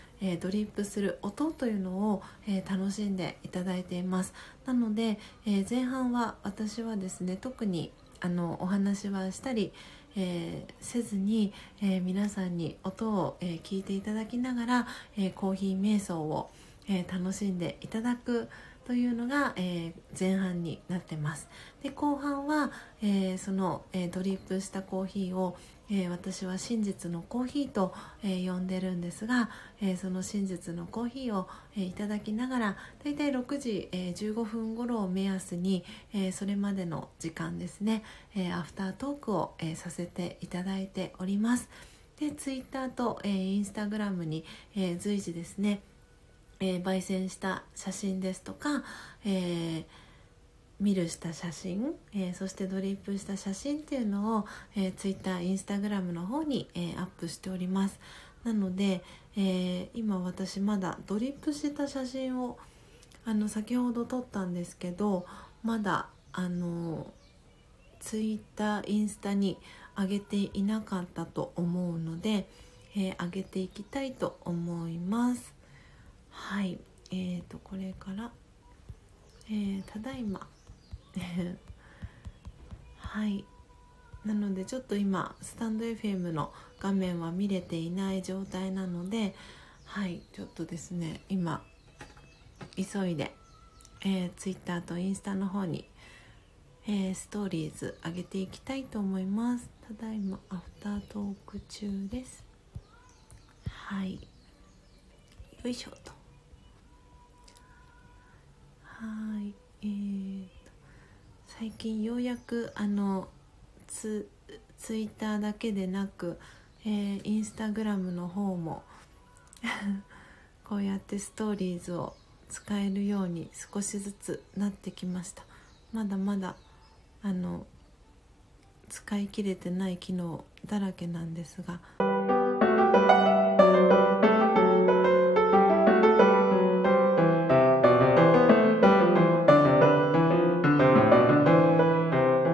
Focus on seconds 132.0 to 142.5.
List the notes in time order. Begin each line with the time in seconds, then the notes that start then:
Already playing: G3 B4
132.28 B3 G4
132.61 A3 F#4
132.78 G4
132.94 G3 B4
133.09 F#5
133.26 E5
133.59 F#3 D5
133.74 C5
133.90 G3 B4
134.23 A3 A4
134.40 G4
134.56 F#3 A4
134.88 B4
135.04 C5
135.36 A4
135.53 G3 G4
135.70 E4
135.87 A3 F#4
136.03 A4
136.19 G3 B4
136.51 F#3
136.84 G3 C5
137.17 E3
137.49 C3 E5
137.83 B2 D5
138.01 C3
138.16 E3 C5
138.34 B3
138.49 A3
138.83 G3 B4
139.00 F3
139.15 E3 C5
139.48 D3 D5
139.65 C3
139.81 D3 B4
140.14 E3
140.30 F3
140.64 D3
140.79 C3 C5
140.95 A2
141.12 B2 D5
141.29 D3
141.46 E3 C5
141.79 B4
142.12 C3 C5
142.45 E3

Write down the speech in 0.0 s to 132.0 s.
えー、ドリップする音というのを、えー、楽しんでいただいています。なので、え、前半は私はですね特にあのお話はしたり、えー、せずに、えー、皆さんに音を、えー、聞いていただきながら、えコーヒー瞑想を、え楽しんでいただくというのが、えー、前半になってます。で後半は、えー、その、えー、ドリップしたコーヒーを、え私は真実のコーヒーと、え呼んでるんですが、えその真実のコーヒーを、えいただきながらだいたい6時、え15分頃を目安に、えそれまでの時間ですね、えアフタートークを、えさせていただいております。でツイッターと、えインスタグラムに、え随時ですねえー、焙煎した写真ですとか、えー、ミルした写真、えー、そしてドリップした写真っていうのを、えー、Twitter、Instagram の方に、えー、アップしております。なので、えー、今私まだドリップした写真をあの先ほど撮ったんですけどまだあのツイッターインスタに上げていなかったと思うので、えー、上げていきたいと思います。はい。えーとこれから、えー、ただいま。はい。なのでちょっと今スタンド FM の画面は見れていない状態なので はい。ちょっとですね今急いで、えー、Twitter とインスタの方に、えー、ストーリーズ上げていきたいと思います。ただいまアフタートーク中です。はい。よいしょと。はいえー、最近ようやくあのツツイッターだけでなく、えー、インスタグラムの方もこうやってストーリーズを使えるように少しずつなってきました。まだまだあの使い切れてない機能だらけなんですが